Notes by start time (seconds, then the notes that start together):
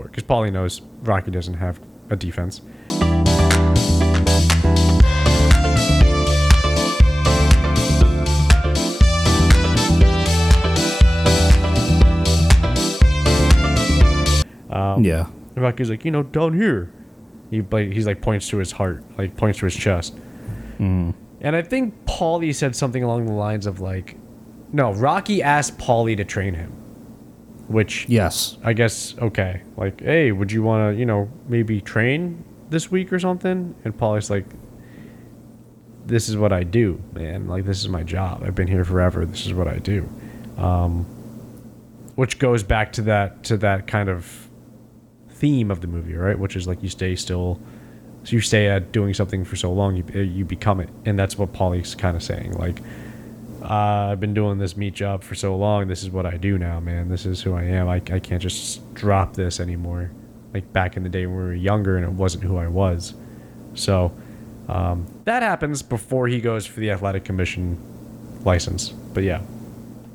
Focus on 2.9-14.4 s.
Already playing: E3 G3 B3 D4 E4
3.01 E2 E4 G4 D5
3.25 E3 G3 B3 D4 E4, open hi-hat, low conga
3.39 E2 E4 G4 D5, high conga
3.51 clap
3.76 open hi-hat, low conga
3.88 E2, high conga
4.01 E4 G4 D5
4.15 clap
4.26 E2 E3 G3 B3 D4 E4, muted clean electric guitar stroke, open hi-hat
4.39 high conga
4.51 clap
4.64 E2 E3 G3 B3 D4 E4, high conga
4.76 open hi-hat
4.89 muted clean electric guitar stroke
5.00 D2 C5 D6, kick, crash
5.25 F3 A3 C4 D4 F4 A4 C5 D5, open hi-hat, low conga
5.39 D2, high conga
5.51 F5, kick, clap
5.64 F4 A4 C5 F5
5.76 E5, open hi-hat, low conga
5.89 D2, high conga
6.01 F4 A4 C5 D5, kick
6.26 D2, open hi-hat
6.51 kick, clap
6.64 D2 F4 A4 C5 D5
6.76 F3 A3 C4 D4 E4, open hi-hat, high conga
7.00 D2 C5, kick
7.25 F3 A3 C4 D4 F4 A4 C5 D5 E5, open hi-hat, low conga
7.39 D2
7.51 kick, clap
7.64 F4 A4 C5 D5
7.76 open hi-hat, low conga
7.89 D2, high conga
8.01 F4 A4 C5 E5, kick
8.26 D2 A5, open hi-hat
8.39 high conga
8.51 F5, kick, clap
8.64 D2 F4 A4 C5 D5
8.75 F3 A3 C4 D4 E4 D5, open hi-hat
9.01 E2 D5 G5 E6, kick
9.25 E3 G3 B3 D4 E4 G4 B4 D5, open hi-hat, low conga
9.39 E2, high conga
9.51 B4, kick, clap
9.64 E4 G4 B4 D5
9.75 A4, open hi-hat, low conga
9.89 E2, high conga
10.01 E4 G4 B4 D5, kick
10.26 E2 A4, open hi-hat
10.51 kick, clap
10.64 E2 E4 G4 B4 D5
10.76 E3 G3 B3 D4 E4 B4, open hi-hat, high conga
11.01 E2, kick
11.25 E3 G3 B3 D4 E4 G4 B4 D5, open hi-hat, low conga
11.39 E2
11.50 kick, clap
11.64 E4 G4 B4 D5
11.76 open hi-hat, low conga
11.88 E2, high conga
12.01 E4 G4 B4 D5, kick
12.25 E2, open hi-hat
12.39 high conga
12.51 kick, clap
12.63 B1 E4 G4 B4 D5
12.76 E3 G3 B3 D4 E4, open hi-hat
13.01 D2 C5 D6, kick
13.25 F3 A3 C4 D4 F4 A4 C5 D5 E5, open hi-hat, low conga
13.39 D2, high conga
13.51 F5, kick, clap
13.64 F4 A4 C5 D5
13.76 E5, open hi-hat, low conga
13.89 D2, high conga
14.01 F4 A4 C5 D5, kick
14.26 D2 D5, open hi-hat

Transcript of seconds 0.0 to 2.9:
Because Paulie knows Rocky doesn't have a defense.